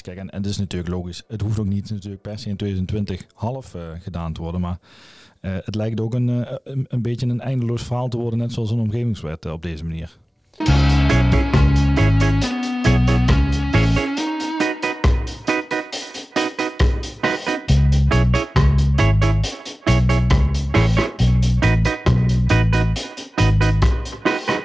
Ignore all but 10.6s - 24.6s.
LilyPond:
<<
  \new Staff \with { instrumentName = "Clean electric guitar" } { \time 4/4 \key cis \minor \tempo 4 = 68 r8 <e' gis' cis''>16 <e' gis' cis''>16 r8 <e' gis' cis''>16 <e' gis' cis''>16 r8 <e' gis' cis''>16 <e' gis' cis''>16 r8 <e' gis' cis''>16 <e' gis' cis''>16 | r8 <dis' fis' b'>16 <dis' fis' b'>16 r8 <dis' fis' b'>16 <dis' fis' b'>16 r8 <dis' fis' b'>16 <dis' fis' b'>16 r8 <dis' fis' b'>16 <dis' fis' b'>16 | r8 <e' gis' cis''>16 <e' gis' cis''>16 r8 <e' gis' cis''>16 <e' gis' cis''>16 r8 <e' gis' cis''>16 <e' gis' cis''>16 r8 <e' gis' cis''>16 <e' gis' cis''>16 | r8 <dis' fis' b'>16 <dis' fis' b'>16 r8 <dis' fis' b'>16 <dis' fis' b'>16 r8 <dis' fis' b'>16 <dis' fis' b'>16 r8 <dis' fis' b'>16 <dis' fis' b'>16 | }
  \new Staff \with { instrumentName = "Lead electric guitar" } { \time 4/4 \key cis \minor cis'4 cis'4 b4 cis'8 cis'8 | dis'8 r2. r8 | r1 | r1 | }
  \new Staff \with { instrumentName = "Fingered electric bass" } { \clef bass \time 4/4 \key cis \minor cis,8 b,,16 r16 cis,8 gis,,8 r8 b,,8 cis,8 a,,16 r16 | r1 | cis,8 b,,16 r16 cis,8 gis,,8 r8 b,,8 cis,8 a,,16 r16 | b,,8 a,,16 r16 b,,8 a,,8 r8 gis,,8 r4 | }
  \new DrumStaff \with { instrumentName = "Drums" } \drummode { \time 4/4 cymc16 hh16 hh16 <hh bd>16 <hh bd ss>16 hh16 hh16 hh16 hh16 hh16 hh16 hh16 <hh bd ss>16 hh16 hho16 hh16 | hh16 hh16 hh16 hh16 <hh bd ss>16 hh16 hh16 hh16 hh16 hh16 hh16 hh16 <hh bd ss>16 hh16 <hho ss>16 hh16 | hh16 hh16 hh16 hh16 <hh bd ss>16 hh16 hh16 hh16 hh16 hh16 hh16 hh16 <hh bd ss>16 hh16 <hho ss>16 <hh ss>16 | hh16 hh16 hh16 hh16 <hh bd ss>16 hh16 hh16 hh16 hh16 hh16 hh16 hh16 <hh bd ss>16 hh16 <hho ss>16 <hh ss>16 | }
>>